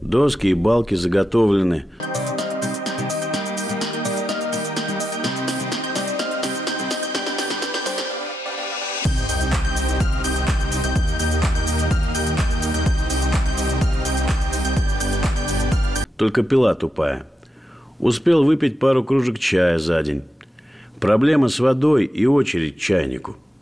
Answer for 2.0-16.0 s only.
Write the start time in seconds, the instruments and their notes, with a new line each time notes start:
Already playing: analog synth pad D#3 G3 C4 G4 C5, riser
2.03 supersaw synth C4 D#4 G4 D#5 G5, digital synth lead G6, closed hi-hat
2.14 steel-string acoustic guitar C3 G3 C4 D#4 G4, synth pluck D5, open hi-hat, shaker
2.27 closed hi-hat, shaker
2.38 supersaw synth C4 D#4 G4 D#5 F5, synth pluck D#5, digital synth lead F6, snare, closed hi-hat, shaker
2.50 closed hi-hat
2.61 steel-string acoustic guitar C3 G3 C4 D#4 G4, supersaw synth C4 D#4 G4 D#5 G5, digital synth lead G6, open hi-hat, shaker
2.74 closed hi-hat, shaker
2.86 supersaw synth C4 D#4 G4 D#5 G5, digital synth lead G6, snare, closed hi-hat, shaker
2.97 steel-string acoustic guitar C3 G3 C4 D#4 G4, closed hi-hat, shaker
3.10 synth pluck D#5, open hi-hat, shaker
3.22 supersaw synth C4 D#4 G4 D#5 G5, digital synth lead G6, closed hi-hat, shaker
3.33 steel-string acoustic guitar G3 A#3 D#4 G4, analog synth pad G3 A#3 A#4, supersaw synth A#3 D#4 G4 D#5 G5, digital synth lead G6, snare, closed hi-hat, shaker
3.46 closed hi-hat, shaker
3.57 supersaw synth A#3 D#4 G4 D#5 G5, digital synth lead G6, open hi-hat, shaker
3.69 steel-string acoustic guitar G3 A#3 D#4 G4, closed hi-hat, shaker
3.81 snare, closed hi-hat, shaker
3.93 supersaw synth A#3 D#4 G4 D#5 G5, digital synth lead G6, closed hi-hat
4.04 steel-string acoustic guitar G3 A#3 D#4 G4, synth pluck D5, open hi-hat, shaker
4.17 closed hi-hat, shaker
4.29 supersaw synth A#3 D#4 G4 D#5 F5, synth pluck D#5, digital synth lead F6, snare, closed hi-hat, shaker
4.41 closed hi-hat, shaker
4.52 steel-string acoustic guitar G3 A#3 D#4 G4, supersaw synth A#3 D#4 G4 D#5 G5, digital synth lead G6, open hi-hat, shaker
4.65 closed hi-hat, shaker
4.76 supersaw synth A#3 D#4 G4 D#5 G5, digital synth lead G6, snare, closed hi-hat, shaker
4.88 steel-string acoustic guitar G3 A#3 D#4 G4, closed hi-hat, shaker
5.00 synth pluck D#5, open hi-hat, shaker
5.12 supersaw synth A#3 D#4 G4 D#5 G5, digital synth lead G6, closed hi-hat, shaker
5.23 steel-string acoustic guitar C3 G3 C4 D#4 G4, analog synth pad C4 C5, supersaw synth C4 D#4 G4 D#5 G5, digital synth lead G6, snare, closed hi-hat, shaker
5.36 closed hi-hat, shaker
5.48 supersaw synth C4 D#4 G4 D#5 G5, digital synth lead G6, snare, open hi-hat, shaker
5.59 steel-string acoustic guitar C3 G3 C4 D#4 G4, closed hi-hat, shaker
5.72 snare, closed hi-hat, shaker
5.84 supersaw synth C4 D#4 G4 D#5 G5, digital synth lead G6, closed hi-hat
5.95 steel-string acoustic guitar C3 G3 C4 D#4 G4, synth pluck D5, snare, open hi-hat, shaker
6.07 closed hi-hat, shaker
6.19 supersaw synth C4 D#4 G4 D#5 F5, synth pluck D#5, digital synth lead F6, snare, closed hi-hat, shaker
6.31 closed hi-hat
6.42 steel-string acoustic guitar C3 G3 C4 D#4 G4, supersaw synth C4 D#4 G4 D#5 G5, digital synth lead G6, snare, open hi-hat, shaker
6.55 closed hi-hat, shaker
6.67 supersaw synth C4 D#4 G4 D#5 G5, digital synth lead G6, snare, closed hi-hat, shaker
6.78 steel-string acoustic guitar C3 G3 C4 D#4 G4, closed hi-hat, shaker
6.91 synth pluck D#5, snare, open hi-hat, shaker
7.03 supersaw synth C4 D#4 G4 D#5 G5, digital synth lead G6, closed hi-hat, shaker
7.14 steel-string acoustic guitar G2 G3 B3 D4 G4, analog synth pad D3 B3 B4, supersaw synth B3 D4 G4 D5 G5, digital synth lead G6, snare, closed hi-hat, shaker
7.26 snare, closed hi-hat, shaker
7.38 supersaw synth B3 D4 G4 D5 G5, digital synth lead G6, snare, open hi-hat, shaker
7.49 steel-string acoustic guitar G2 G3 B3 D4 G4, snare, closed hi-hat, shaker
7.62 snare, closed hi-hat, shaker
7.74 supersaw synth B3 D4 G4 D5 G5, digital synth lead G6, snare, closed hi-hat
7.85 steel-string acoustic guitar G2 G3 B3 D4 G4, synth pluck C5, snare, open hi-hat, shaker
7.98 snare, closed hi-hat, shaker
8.10 supersaw synth B3 D4 G4 D5 F5, reverse cymbal
8.46 supersaw synth B3 D4 G4 D5 F5
8.57 supersaw synth B3 D4 G4 D5 F5
8.81 supersaw synth B3 D4 G4 D5 G5
9.05 detuned saw bass C2, analog synth pad C3 D#3 G3 D#4 G4, supersaw synth C4 D#4 G4 D#5 G5, digital synth lead G6, kick, closed hi-hat, crash, sub drop, shaker
9.17 closed hi-hat, shaker
9.29 detuned saw bass C2, supersaw synth C4 D#4 G4 D#5 G5, digital synth lead G6, open hi-hat, shaker
9.41 closed hi-hat, shaker
9.53 kick, clap, closed hi-hat, shaker
9.65 detuned saw bass C2, supersaw synth C4 D#4 G4 D#5 G5, digital synth lead G6, closed hi-hat
9.77 open hi-hat, shaker
9.88 closed hi-hat, shaker
10.00 detuned saw bass C2, supersaw synth C4 D#4 G4 D#5 F5, digital synth lead F6, kick, closed hi-hat, shaker
10.12 closed hi-hat
10.24 detuned saw bass C2, supersaw synth C4 D#4 G4 D#5 G5, digital synth lead G6, open hi-hat, shaker
10.36 closed hi-hat, shaker
10.48 detuned saw bass C2, supersaw synth C4 D#4 G4 D#5 G5, digital synth lead G6, kick, clap, closed hi-hat, shaker
10.60 closed hi-hat, shaker
10.72 open hi-hat, shaker
10.84 detuned saw bass C2, supersaw synth C4 D#4 G4 D#5 G5, digital synth lead G6, closed hi-hat, shaker
10.96 detuned saw bass D#2, analog synth pad A#2 G4, supersaw synth A#3 D#4 G4 D#5 G5, digital synth lead G6, kick, closed hi-hat, shaker
11.08 closed hi-hat, shaker
11.19 detuned saw bass D#2, supersaw synth A#3 D#4 G4 D#5 G5, digital synth lead G6, open hi-hat, shaker
11.31 closed hi-hat, shaker
11.43 kick, clap, closed hi-hat, shaker
11.55 detuned saw bass D#2, supersaw synth A#3 D#4 G4 D#5 G5, digital synth lead G6, closed hi-hat, shaker
11.67 open hi-hat, shaker
11.79 closed hi-hat, shaker
11.91 detuned saw bass D#2, supersaw synth A#3 D#4 G4 D#5 F5, digital synth lead F6, kick, closed hi-hat, shaker
12.03 closed hi-hat
12.15 detuned saw bass D#2, supersaw synth A#3 D#4 G4 D#5 G5, digital synth lead G6, open hi-hat, shaker
12.27 closed hi-hat, shaker
12.38 detuned saw bass D#2, supersaw synth A#3 D#4 G4 D#5 G5, digital synth lead G6, kick, clap, closed hi-hat, shaker
12.50 closed hi-hat, shaker
12.62 open hi-hat, shaker
12.74 detuned saw bass D#2, supersaw synth A#3 D#4 G4 D#5 G5, digital synth lead G6, closed hi-hat, shaker
12.86 detuned saw bass C2, analog synth pad C3, supersaw synth C4 D#4 G4 D#5 G5, digital synth lead G6, kick, closed hi-hat, shaker
12.98 closed hi-hat, shaker
13.10 detuned saw bass C2, supersaw synth C4 D#4 G4 D#5 G5, digital synth lead G6, open hi-hat, shaker
13.22 closed hi-hat, shaker
13.34 kick, clap, closed hi-hat, shaker
13.46 detuned saw bass C2, supersaw synth C4 D#4 G4 D#5 G5, digital synth lead G6, closed hi-hat
13.58 open hi-hat, shaker
13.69 closed hi-hat, shaker
13.81 detuned saw bass C2, supersaw synth C4 D#4 G4 D#5 F5, digital synth lead F6, kick, closed hi-hat, shaker
13.93 closed hi-hat
14.05 detuned saw bass C2, supersaw synth C4 D#4 G4 D#5 G5, digital synth lead G6, open hi-hat, shaker
14.17 closed hi-hat, shaker
14.29 detuned saw bass C2, supersaw synth C4 D#4 G4 D#5 G5, digital synth lead G6, kick, clap, closed hi-hat, shaker
14.41 closed hi-hat, shaker
14.53 open hi-hat, shaker
14.65 detuned saw bass C2, supersaw synth C4 D#4 G4 D#5 G5, digital synth lead G6, closed hi-hat, shaker
14.76 detuned saw bass G1, analog synth pad B2 D3 D4, supersaw synth B3 D4 G4 D5 G5, digital synth lead G6, kick, closed hi-hat, shaker
14.88 closed hi-hat, shaker
15.00 detuned saw bass G1, supersaw synth B3 D4 G4 D5 G5, digital synth lead G6, open hi-hat, shaker
15.12 closed hi-hat, shaker
15.24 kick, clap, closed hi-hat, shaker
15.36 detuned saw bass G1, supersaw synth B3 D4 G4 D5 G5, digital synth lead G6, closed hi-hat, shaker
15.48 open hi-hat, shaker
15.60 closed hi-hat, shaker
15.72 detuned saw bass G1, supersaw synth B3 D4 G4 D5 F5, digital synth lead F6, kick, closed hi-hat, shaker
15.84 closed hi-hat
15.95 detuned saw bass G1, supersaw synth B3 D4 G4 D5 G5, digital synth lead G6, open hi-hat, shaker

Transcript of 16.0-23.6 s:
Только пила тупая. Успел выпить пару кружек чая за день. Проблема с водой и очередь к чайнику.